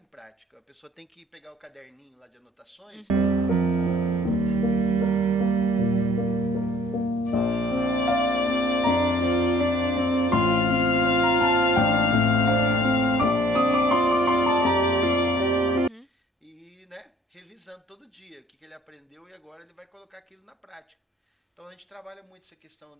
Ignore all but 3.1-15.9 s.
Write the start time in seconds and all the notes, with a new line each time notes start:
Already playing: A#1 F2 G3 C4 A#4
3.14 C4
3.49 F3 A#4
3.87 C4
4.25 D#2 G3
4.63 A#3
5.01 A#4
5.40 A#3
5.78 A#2
6.18 A#3
6.55 A#4
6.94 A#3
7.32 A#1 D4 F4 C5 D5
7.71 C4
8.07 D5 F5
8.48 C4
8.84 F2 D4 A#5
9.22 C4 F4
9.59 D4 D5
9.96 C4
10.32 A1 C4 F4 F5 C6
10.69 C4 F4
11.04 C5
11.23 A#5
11.40 C4 A5
11.76 A1 D4 G5
12.13 A2 C4
12.47 D4 C5 F5
12.85 C4
13.19 A#1 D4 F4 D5 D6
13.55 C4 D#6
13.74 D6
13.91 F4 D5 C6
14.11 D6
14.27 C4 C6
14.46 A5
14.64 F2 G4 A#5
15.03 C4 F4
15.39 G4 D5
15.75 C4 F4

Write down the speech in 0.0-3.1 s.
prática. A pessoa tem que pegar o caderninho lá de anotações